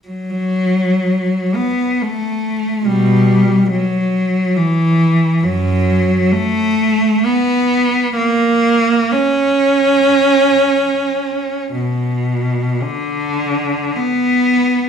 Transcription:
0.08 1.52 F#3 soft
1.55 2.01 B3 soft
2.01 2.86 A3 soft
2.85 3.66 B2 soft
2.85 3.70 G3 soft
3.70 4.54 F#3 soft
4.57 5.44 E3 soft
5.43 6.29 F#2 soft
5.43 6.33 F#3 medium
6.32 7.25 A3 medium
7.25 8.17 B3 medium
8.16 9.10 A#3 medium
9.12 11.73 C#4 medium
11.74 12.82 B2 soft
12.82 13.95 D3 soft
13.96 14.89 B3 medium

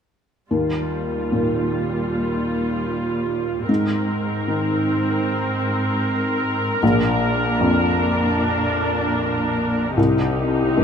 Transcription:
0.50 3.65 D#2 soft
0.50 3.64 G3 soft
0.50 3.64 F4 soft
1.32 3.69 A#2 soft
3.68 6.78 G#2 soft
3.68 6.82 G#2 soft
3.68 6.78 C4 soft
3.68 9.93 A#4 soft
4.48 6.82 D#3 soft
6.82 9.94 A#1 soft
6.82 9.94 A#2 soft
6.82 9.94 D4 soft
7.60 9.98 F2 soft
9.97 10.84 C2 soft
9.97 10.84 C3 soft
9.97 10.84 D#4 soft
9.97 10.84 G4 soft
10.77 10.84 G2 soft

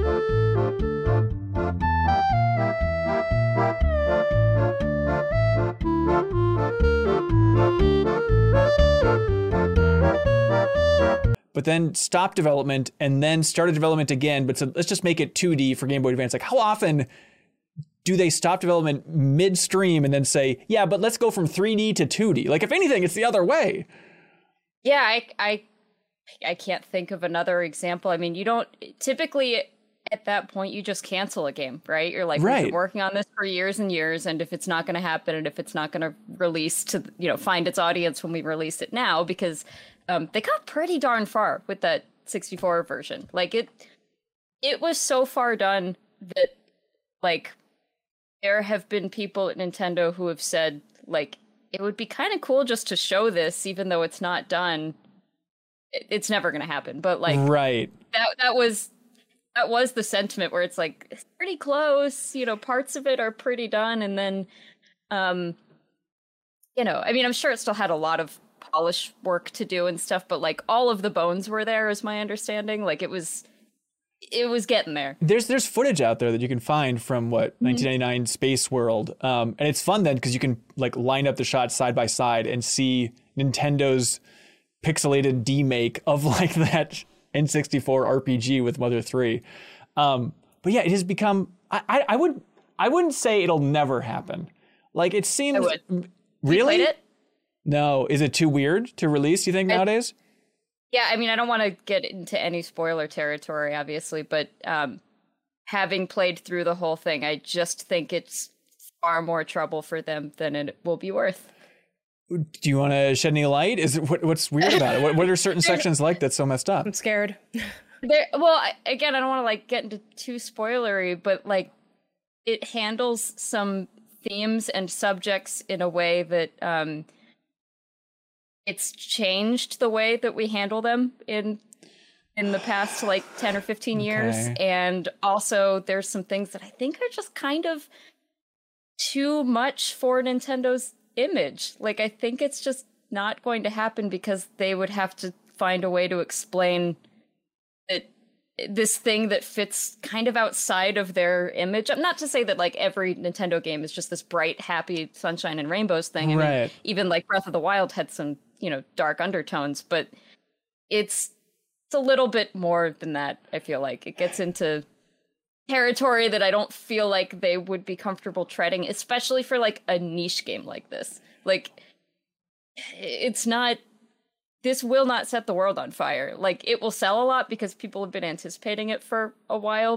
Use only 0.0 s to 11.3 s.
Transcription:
0.03 0.17 F3 medium
0.03 0.18 A3 medium
0.03 0.18 D4 medium
0.03 0.18 F4 medium
0.03 0.57 A4 loud
0.29 0.59 A1 medium
0.54 0.68 F3 medium
0.54 0.68 A3 medium
0.54 0.69 D4 soft
0.54 0.69 F4 medium
0.54 0.80 G4 medium
0.79 0.94 D2 medium
0.79 1.28 A4 medium
1.03 1.28 A2 medium
1.03 1.18 F3 medium
1.03 1.19 A3 medium
1.03 1.19 D4 medium
1.03 1.19 F4 medium
1.30 1.53 G2 medium
1.54 1.78 F2 medium
1.54 1.69 F3 medium
1.54 1.69 A3 medium
1.54 1.69 D4 medium
1.54 1.70 F4 medium
1.80 2.11 E2 loud
1.80 2.05 A5 loud
2.04 2.19 G3 medium
2.04 2.19 A#3 medium
2.04 2.19 E4 medium
2.04 2.20 G4 medium
2.04 2.34 G5 loud
2.29 2.60 A#2 medium
2.29 2.58 F5 medium
2.56 2.70 G3 medium
2.56 2.70 A#3 medium
2.56 2.71 E4 medium
2.56 2.71 G4 medium
2.56 3.82 E5 medium
2.81 3.11 E2 medium
3.05 3.20 G3 medium
3.05 3.20 A#3 medium
3.05 3.20 E4 medium
3.05 3.21 G4 medium
3.31 3.61 A#2 medium
3.55 3.70 G3 medium
3.55 3.70 A#3 medium
3.55 3.70 E4 medium
3.55 3.71 G4 medium
3.81 4.11 D2 medium
3.81 4.60 D5 loud
4.05 4.20 F3 medium
4.05 4.20 A3 medium
4.05 4.21 D4 medium
4.05 4.21 F4 medium
4.31 4.61 A1 medium
4.54 4.69 F3 medium
4.54 4.70 A3 medium
4.54 4.70 D4 medium
4.54 4.70 F4 medium
4.58 4.84 C#5 medium
4.80 5.11 D2 loud
4.80 5.33 D5 medium
5.04 5.19 F3 medium
5.04 5.20 A3 medium
5.04 5.20 D4 medium
5.04 5.20 F4 medium
5.31 5.61 A1 medium
5.31 5.56 E5 medium
5.55 5.69 F3 medium
5.55 5.69 A3 medium
5.55 5.70 D4 medium
5.55 5.70 F4 medium
5.81 6.10 D2 medium
5.81 6.10 E4 medium
6.05 6.19 F3 medium
6.05 6.20 A3 medium
6.05 6.20 D4 medium
6.05 6.20 F4 medium
6.05 6.24 F4 medium
6.05 6.20 A4 medium
6.22 6.34 G4 medium
6.31 6.60 A1 medium
6.31 6.56 F4 loud
6.55 6.69 F3 medium
6.55 6.69 A3 medium
6.55 6.69 D4 medium
6.55 6.69 F4 medium
6.55 6.70 A4 medium
6.59 6.71 A4 medium
6.70 6.81 A#4 medium
6.80 7.10 D2 loud
6.80 7.07 A#4 loud
7.04 7.18 F3 medium
7.04 7.18 A3 medium
7.04 7.19 D4 medium
7.04 7.19 F4 medium
7.04 7.21 G4 loud
7.04 7.19 A4 medium
7.19 7.32 F4 medium
7.29 7.59 A1 medium
7.29 7.56 E4 medium
7.54 7.68 F3 medium
7.54 7.68 A3 medium
7.54 7.68 D4 medium
7.54 7.68 F4 medium
7.54 7.81 F4 loud
7.54 7.68 A4 medium
7.79 8.09 D2 loud
7.79 8.04 G4 loud
8.03 8.17 F3 medium
8.03 8.18 A3 medium
8.03 8.18 D4 medium
8.03 8.18 F4 medium
8.03 8.18 A4 loud
8.03 8.18 A4 medium
8.16 8.30 A#4 medium
8.28 8.58 A1 medium
8.28 8.55 A4 loud
8.53 8.67 F3 medium
8.53 8.67 A3 medium
8.53 8.67 D4 medium
8.53 8.67 F4 medium
8.53 8.67 A4 medium
8.53 8.67 C#5 loud
8.65 8.78 D5 loud
8.78 8.93 D2 loud
8.78 9.04 D5 loud
9.01 9.24 A2 medium
9.01 9.15 F3 medium
9.01 9.16 A3 medium
9.01 9.16 D4 medium
9.01 9.16 F4 medium
9.01 9.16 A4 medium
9.01 9.17 A#4 loud
9.16 9.30 A4 medium
9.28 9.50 G2 medium
9.28 9.51 G4 loud
9.51 9.73 F2 medium
9.51 9.65 F3 medium
9.51 9.65 A3 medium
9.51 9.65 D4 medium
9.51 9.65 F4 medium
9.51 9.74 A4 medium
9.51 9.66 A4 medium
9.76 10.05 E2 loud
9.76 10.03 A#4 loud
10.00 10.14 G3 medium
10.00 10.15 A#3 medium
10.00 10.15 E4 medium
10.00 10.15 G4 medium
10.00 10.15 A#4 medium
10.00 10.13 C#5 loud
10.14 10.25 D5 medium
10.25 10.55 A#2 medium
10.25 10.52 C#5 loud
10.49 10.63 G3 medium
10.49 10.63 A#3 medium
10.49 10.63 E4 medium
10.49 10.64 G4 medium
10.49 10.64 A#4 medium
10.49 10.67 D5 loud
10.65 10.77 C#5 loud
10.75 11.04 E2 medium
10.75 11.01 D5 loud
10.98 11.12 G3 medium
10.98 11.13 A#3 medium
10.98 11.13 E4 medium
10.98 11.13 G4 medium
10.98 11.13 A#4 medium
10.98 11.17 C#5 loud
11.17 11.26 C#5 medium
11.24 11.35 A#2 medium
11.24 11.35 A#4 medium

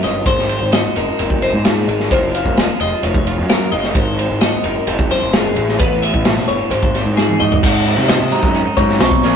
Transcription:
0.00 0.25 G1 medium
0.00 0.26 F#2 medium
0.00 2.12 F#3 medium
0.00 0.49 C4 medium
0.00 0.24 F4 medium
0.00 0.29 A#4 medium
0.00 0.26 D#5 medium
0.00 snare soft
0.00 ride medium
0.26 0.58 G#1 medium
0.26 1.65 G#2 medium
0.26 0.72 C5 medium
0.26 kick medium
0.26 ride medium
0.38 snare soft
0.49 1.19 C4 soft
0.49 ride medium
0.61 0.83 G#1 medium
0.72 2.13 F#4 medium
0.72 0.96 D#5 medium
0.72 snare medium
0.72 ride medium
0.96 1.07 F#1 medium
0.96 1.42 D#4 medium
0.96 1.42 A#4 medium
0.96 ride medium
1.19 1.55 F#1 medium
1.19 2.12 C4 medium
1.19 ride medium
1.30 kick medium
1.42 2.09 D#4 medium
1.42 1.66 C5 medium
1.42 ride medium
1.54 1.86 G#2 medium
1.65 1.88 A#2 medium
1.65 2.12 G#4 medium
1.65 snare loud
1.65 ride medium
1.88 2.09 G#1 medium
1.88 2.11 G#2 medium
1.88 ride medium
2.00 snare soft
2.11 2.43 F#1 medium
2.11 5.80 F#3 medium
2.11 2.35 C4 medium
2.11 2.80 F4 medium
2.11 2.58 A#4 medium
2.11 2.35 C5 medium
2.11 kick medium
2.11 ride medium
2.35 3.04 C4 medium
2.35 2.80 F5 medium
2.35 ride medium
2.45 2.67 F#1 medium
2.45 kick medium
2.57 3.49 G#4 medium
2.57 snare medium
2.57 ride medium
2.80 2.91 F1 medium
2.80 3.26 F4 medium
2.80 3.03 D#5 medium
2.80 ride medium
3.03 3.40 F1 medium
3.03 3.49 C#5 medium
3.03 ride medium
3.14 kick medium
3.27 3.72 F4 medium
3.27 ride medium
3.38 3.70 F#2 medium
3.50 3.72 A#4 medium
3.50 3.93 A#4 medium
3.50 snare medium
3.50 ride medium
3.72 3.94 F#1 medium
3.72 3.93 F4 medium
3.72 3.96 D#5 medium
3.72 ride medium
3.84 snare soft
3.95 4.27 G#1 medium
3.95 5.10 G#2 medium
3.95 4.41 C5 medium
3.95 kick loud
3.95 ride medium
4.19 4.87 C4 medium
4.19 ride medium
4.30 4.52 G#1 medium
4.41 5.57 F#4 medium
4.41 4.64 D#5 medium
4.41 snare loud
4.41 ride medium
4.64 4.75 F#1 medium
4.64 5.54 D#4 medium
4.64 5.10 A#4 medium
4.64 ride medium
4.87 5.09 F#1 loud
4.87 5.54 C4 medium
4.87 ride medium
4.99 kick medium
5.10 5.33 F#2 medium
5.10 5.34 C5 medium
5.10 snare soft
5.10 ride medium
5.22 5.54 F#1 medium
5.33 5.56 G#2 medium
5.33 5.78 G#4 medium
5.33 snare loud
5.33 ride medium
5.55 5.77 A1 medium
5.55 6.25 A2 medium
5.55 ride medium
5.69 snare soft
5.79 6.12 A1 medium
5.79 6.72 B3 medium
5.79 6.02 B4 medium
5.79 kick loud
5.79 ride medium
6.02 6.69 G#4 medium
6.02 6.47 E5 medium
6.02 ride medium
6.14 6.36 A1 medium
6.14 kick medium
6.25 6.49 B2 medium
6.25 snare loud
6.25 ride medium
6.37 snare soft
6.48 6.59 G1 medium
6.48 6.70 A2 medium
6.48 6.71 C#5 medium
6.48 ride medium
6.70 7.07 G#1 loud
6.70 7.60 G#2 medium
6.70 7.17 C5 loud
6.70 ride medium
6.83 kick medium
6.95 7.61 C4 medium
6.95 snare soft
6.95 ride medium
7.05 7.38 G#2 medium
7.17 7.66 F#4 medium
7.17 7.40 G#4 medium
7.17 snare medium
7.29 high tom medium
7.40 7.61 G#2 medium
7.40 7.61 D#4 medium
7.40 7.63 D#5 medium
7.40 mid tom medium
7.52 floor tom medium
7.63 7.95 G#2 medium
7.63 8.77 G#2 medium
7.63 8.09 C4 medium
7.63 8.54 D#4 medium
7.63 8.08 F#5 medium
7.63 kick loud
7.63 crash loud
7.67 9.25 F#4 medium
7.86 8.16 D#3 medium
7.86 8.16 F#3 medium
7.86 8.16 C4 medium
7.86 8.16 D#4 medium
7.86 closed hi-hat medium
7.98 8.19 C3 medium
7.98 snare soft
8.08 9.21 C4 medium
8.08 8.54 D#5 medium
8.08 snare loud
8.08 closed hi-hat medium
8.20 8.31 C3 medium
8.31 8.62 D#3 medium
8.31 8.62 F#3 medium
8.31 9.27 G#3 medium
8.31 8.62 C4 medium
8.31 8.62 D#4 medium
8.31 9.03 A#5 medium
8.31 closed hi-hat medium
8.43 8.64 F#2 medium
8.43 kick medium
8.55 8.65 C#4 medium
8.55 closed hi-hat medium
8.65 9.23 D#4 medium
8.77 9.00 F#2 medium
8.77 8.99 G#2 medium
8.77 9.08 D#3 medium
8.77 9.08 F#3 medium
8.77 9.07 C4 medium
8.77 9.07 D#4 medium
8.77 9.00 C#5 medium
8.77 kick medium
8.77 closed hi-hat medium
8.89 snare soft
9.00 9.24 B1 medium
9.00 9.23 G#2 medium
9.00 9.36 C4 medium
9.00 9.36 C#6 loud
9.00 snare loud
9.00 closed hi-hat loud
9.11 kick medium
9.23 9.34 A#1 medium
9.23 9.36 A#2 medium
9.23 9.36 F3 medium
9.23 9.36 A#3 medium
9.23 9.36 C#4 medium
9.23 9.36 F4 medium
9.23 9.36 G#4 medium
9.23 snare soft
9.23 closed hi-hat medium

